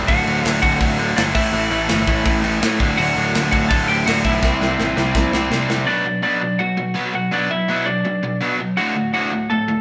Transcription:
0.08 D1 D2 A2 D3 F#4 F#5, kick, crash
0.26 D1 D2 A2 D3, crash
0.44 D1 D2 A2 D3, snare, crash
0.62 D1 D2 A2 D3 F#4 F#5, kick, crash
0.80 D1 D2 A2 D3, kick, crash
0.98 D2 A2 D3, crash
1.16 G1 D2 A2 D3 D4 D5, snare, crash
1.34 A1 A2 E3 A3 E4 E5, kick, crash
1.52 A1 A2 E3 A3, crash
1.71 A1 A2 E3 A3, crash
1.89 G1 A2 E3 A3, snare, crash
2.07 A1 A2 E3 A3, kick, crash
2.24 A1 A2 E3 A3, kick, crash
2.43 A1 A2 E3 A3, crash
2.62 A2 E3 A3, snare, crash
2.80 D1 D2 A2 D3, kick, crash
2.97 D1 D2 A2 D3 F#4 F#5, crash
3.16 D1 D2 A2 D3, crash
3.34 D1 D2 A2 D3, snare, crash
3.51 D1 D2 A2 D3 F#4 F#5, kick, crash
3.69 D1 D2 A2 D3 A4 A5, kick, crash
3.88 D2 A2 D3 G4 G5, crash
4.06 D1 D2 A2 D3 F#4 F#5, snare, crash
4.25 B1 D2 A2 D3 E4 E5, kick, crash
4.43 C2 C3 G3 C4, kick, snare
4.61 C2 C3 G3 C4, snare
4.79 A1 C3 G3 C4, snare
4.96 C2 C3 G3 C4, snare
5.15 C2 C3 G3 C4, kick, snare
5.33 C2 C3 G3 C4, snare
5.51 C2 C3 G3 C4, snare
5.69 C3 G3 C4, snare
5.87 B2 F#3 B3 D4 D5
6.05 B2 F#3
6.23 B2 F#3 B3 D4 D5
6.41 B2 F#3
6.59 B2 F#3 F#4 F#5
6.77 B2 F#3
6.94 B2 F#3 B3
7.13 B2 F#3 F#4 F#5
7.32 B2 F#3 B3 D4 D5
7.51 B2 F#3 E4 E5
7.68 B2 F#3 B3
7.86 B2 F#3 D4 D5
8.05 B2 F#3
8.23 B2 F#3
8.41 B2 F#3 B3
8.60 B2 F#3
8.77 D2 A2 D3 F#4 F#5
8.95 D2 A2
9.14 D2 A2 D3 F#4 F#5
9.33 D2 A2
9.50 D2 A2 A4 A5
9.68 D2 A2

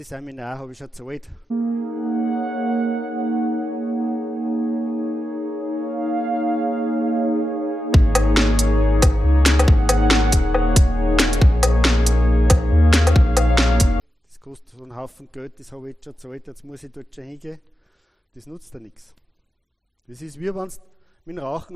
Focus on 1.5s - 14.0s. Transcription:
Already playing: A#3 D#4 G#4
1.69 F#5
1.85 C#5
5.62 F5
7.94 G#1 A#3, kick
8.15 closed hi-hat, low woodblock
8.37 snare
8.59 closed hi-hat
9.02 kick, closed hi-hat, low woodblock
9.24 C#2
9.38 F#5
9.46 snare, closed hi-hat
9.59 closed hi-hat, low woodblock
9.68 G#1, kick
9.89 closed hi-hat, low woodblock
10.11 snare
10.32 D#1, kick, closed hi-hat
10.54 low woodblock
10.76 kick, closed hi-hat
11.19 snare, closed hi-hat
11.33 closed hi-hat
11.41 A#1, kick
11.63 closed hi-hat, low woodblock
11.85 snare
12.06 closed hi-hat
12.50 F5, kick, closed hi-hat, low woodblock
12.72 D#2
12.94 snare, closed hi-hat
13.07 closed hi-hat, low woodblock
13.16 A#1, kick
13.37 closed hi-hat, low woodblock
13.58 snare
13.80 F1, kick, closed hi-hat

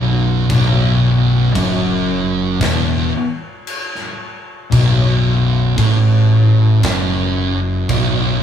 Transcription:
Already playing: B0 B1
0.50 B0 B1, kick, crash
1.54 F#1 F#2, kick, crash
2.60 E1 E2, kick, snare, crash
3.67 crash
3.95 snare
4.71 B0 B1, kick, crash
5.77 A1 A2, kick, crash
6.83 F#1 F#2, kick, snare, crash
7.89 B0 B1, kick, crash

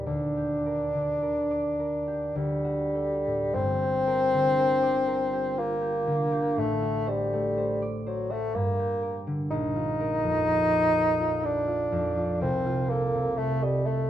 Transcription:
Already playing: D#2 A#2 G4 A#4
0.06 D2 D4
0.37 G4
0.66 A#4
0.95 D3
1.22 A#4
1.51 D5
1.79 A#4
2.07 G4
2.36 D2 G3
2.64 F#4
2.95 A4
3.26 A2
3.53 G1 G2 C4
3.82 G4
4.07 A#4
4.33 D3
4.59 A#4
4.82 D5
5.07 A#4
5.33 G4
5.57 A#3 F4
5.81 G4
6.07 D3
6.32 G4
6.56 A1 A2 A3
6.82 F#4
7.07 G3 C5
7.33 A3
7.58 C5
7.82 D5
8.06 F#3 C5
8.30 A3 F#4
8.55 G2 A#3
8.79 G4
9.03 A#4
9.27 D3
9.51 A#1 D#4
9.76 F4
10.00 A#4
10.23 F2
10.48 A#4
10.71 D5
10.95 A#4
11.20 F4
11.43 D4 D#4
11.67 F4
11.92 F2
12.17 F4
12.41 C2 C4
12.66 F4
12.90 A#3 A4
13.15 C3
13.37 A3 A4
13.63 G3 D#5
13.85 A3 A4

